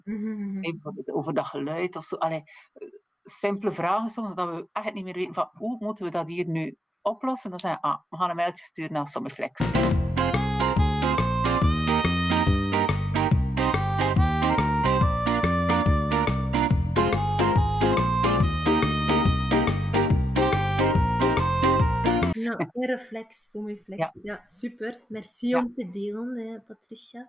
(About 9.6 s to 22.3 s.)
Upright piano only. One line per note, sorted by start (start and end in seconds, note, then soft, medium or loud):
9.74 9.86 A#3 medium
9.74 9.86 C4 medium
9.74 9.87 E4 medium
16.96 17.08 G#3 medium
16.96 17.08 C4 medium
16.96 17.09 F4 loud
17.39 17.51 G#3 medium
17.39 17.51 C4 medium
17.39 17.51 F4 loud
17.81 17.93 G#3 medium
17.81 17.93 C4 medium
17.81 17.94 F4 loud
18.24 18.35 G#3 medium
18.24 18.36 C4 medium
18.24 18.36 F4 medium
18.66 18.78 A#3 medium
18.66 18.78 D#4 medium
18.66 18.78 G4 loud
19.09 19.20 A#3 medium
19.09 19.21 D#4 medium
19.09 19.21 G4 medium
19.51 19.63 A#3 loud
19.51 19.63 D#4 medium
19.51 19.64 G4 loud
19.94 20.05 A#3 medium
19.94 20.05 D#4 medium
19.94 20.06 G4 loud
20.36 20.48 C4 loud
20.36 20.48 D#4 medium
20.36 20.48 G4 loud
20.79 20.90 C4 medium
20.79 20.90 D#4 medium
20.79 20.91 G4 loud
21.21 21.32 C4 medium
21.21 21.33 D#4 medium
21.21 21.33 G4 loud
21.63 21.74 C4 medium
21.63 21.75 D#4 medium
21.63 21.75 G4 medium
22.05 22.17 A#3 medium
22.05 22.17 D4 medium
22.05 22.18 F4 loud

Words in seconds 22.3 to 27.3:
Ja, Reflex, Sommerflex. Ja. ja. super. Merci om te delen, Patricia.